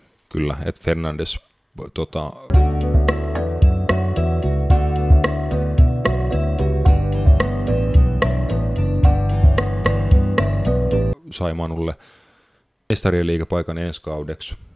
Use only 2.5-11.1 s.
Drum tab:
HH |x-x-x-x-x-x-x-x-|x-x-x-x-x-x-x-x-|x-x-x-x-x-x-x-x-|x-x-x-x-x-x-x-x-|
SD |----r-----r-----|----r-----r-----|----r-----r-----|----r-r---r-----|
BD |o--o----o-------|o--o----o-------|o--o----o-------|o--o----o-------|